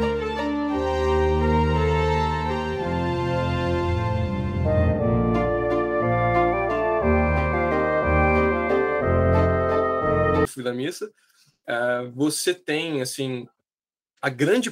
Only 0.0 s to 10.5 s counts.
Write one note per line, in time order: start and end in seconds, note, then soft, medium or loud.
0.00 0.19 A#4 medium
0.00 0.10 D5 medium
0.00 0.18 A#5 medium
0.00 0.10 A#5 medium
0.18 0.27 A4 medium
0.18 0.36 A5 medium
0.37 0.72 D4 medium
0.37 0.73 D5 medium
0.37 0.46 D5 soft
0.37 0.46 A#5 soft
0.71 2.78 D#2 medium
0.71 1.43 G4 medium
0.71 1.39 C5 medium
0.71 1.41 G5 medium
0.71 1.39 A#5 soft
1.42 1.76 A#4 medium
1.42 2.45 C5 soft
1.42 1.75 A#5 medium
1.42 2.45 A#5 medium
1.76 2.46 A4 medium
1.76 2.47 A5 medium
2.47 2.83 G4 medium
2.47 2.81 C5 soft
2.47 2.82 G5 medium
2.47 2.82 A#5 soft
2.81 4.79 F1 soft
2.81 3.14 F2 soft
2.81 2.89 F2 soft
2.81 4.65 F4 medium
2.81 4.79 C5 medium
2.81 4.64 F5 medium
2.81 4.79 A5 medium
2.90 2.97 F2 soft
3.06 3.13 F2 soft
3.14 3.22 F2 soft
3.14 3.87 F2 medium
3.23 3.31 F2 soft
3.32 3.39 F2 soft
3.40 3.47 F2 soft
3.48 3.55 F2 soft
3.64 3.71 F2 soft
3.73 3.80 F2 soft
3.81 3.88 F2 soft
3.89 3.95 F2 soft
3.89 4.27 A2 medium
3.96 4.03 F2 soft
4.04 4.10 F2 soft
4.12 4.18 F2 medium
4.20 4.26 F2 medium
4.27 4.35 F2 medium
4.27 4.82 G2 soft
4.36 4.44 F2 medium
4.45 4.52 F2 medium
4.53 4.59 F2 medium
4.60 4.68 F2 medium
4.65 5.01 D#3 medium
4.65 4.97 D#5 medium
4.69 4.76 F2 medium
4.77 4.85 F2 medium
4.83 5.00 F2 soft
4.83 4.93 F2 medium
4.99 5.28 A#1 medium
4.99 5.28 A#2 medium
4.99 6.02 D3 medium
4.99 6.99 F4 medium
4.99 6.04 D5 medium
4.99 7.04 D5 medium
5.34 5.42 D4 medium
5.34 5.47 D4 soft
5.34 5.47 F4 soft
5.34 5.43 F4 medium
5.34 5.42 F5 soft
5.69 5.77 D4 soft
5.69 5.82 D4 soft
5.69 5.79 F4 medium
5.69 5.83 F4 soft
5.69 5.78 F5 soft
6.01 6.30 A#1 medium
6.01 6.29 A#2 medium
6.01 6.55 F3 medium
6.01 6.54 F5 medium
6.35 6.48 D4 soft
6.35 6.44 D4 medium
6.35 6.43 F4 medium
6.35 6.48 F4 soft
6.35 6.43 F5 soft
6.53 6.71 G3 medium
6.53 6.68 G5 medium
6.69 7.04 A3 medium
6.69 6.78 D4 soft
6.69 6.82 D4 soft
6.69 6.81 F4 soft
6.69 6.78 F4 soft
6.69 6.79 F5 soft
6.69 7.01 A5 medium
7.02 7.30 D#2 medium
7.02 7.53 G3 medium
7.02 8.98 G4 medium
7.02 9.01 C5 medium
7.02 7.55 G5 medium
7.35 7.48 C4 soft
7.35 7.44 C4 medium
7.35 7.48 G4 soft
7.35 7.45 G4 medium
7.35 7.45 D#5 soft
7.53 7.70 F3 medium
7.53 7.73 F5 medium
7.70 8.04 D#3 medium
7.70 7.82 C4 soft
7.70 7.79 C4 medium
7.70 7.82 G4 soft
7.70 7.80 G4 soft
7.70 7.79 D#5 soft
7.70 8.02 D#5 medium
8.03 8.30 D#2 medium
8.03 8.54 G3 medium
8.03 8.52 G5 medium
8.36 8.49 C4 soft
8.36 8.45 C4 medium
8.36 8.44 G4 medium
8.36 8.48 G4 soft
8.36 8.45 D#5 soft
8.53 8.69 F3 medium
8.53 8.72 F5 medium
8.69 9.03 D3 medium
8.69 8.81 C4 soft
8.69 8.78 C4 soft
8.69 8.81 G4 medium
8.69 8.78 G4 medium
8.69 9.05 D5 medium
8.69 8.78 D#5 soft
9.01 9.29 F1 medium
9.01 9.29 F2 medium
9.01 10.01 C3 medium
9.01 10.45 A4 medium
9.01 9.71 C5 medium
9.01 10.45 D#5 medium
9.34 9.43 C4 medium
9.34 9.47 D#4 soft
9.34 9.42 A4 medium
9.34 9.48 A4 soft
9.34 9.44 D#5 medium
9.68 9.78 C4 medium
9.68 9.81 D#4 medium
9.68 9.80 A4 medium
9.68 9.79 A4 soft
9.68 9.78 D#5 soft
10.02 10.29 F1 medium
10.02 10.28 F2 medium
10.02 10.45 D#3 medium
10.02 10.45 D#5 medium
10.33 10.43 C4 medium
10.33 10.45 D#4 medium
10.33 10.45 A4 medium
10.33 10.43 A4 medium
10.33 10.43 D#5 soft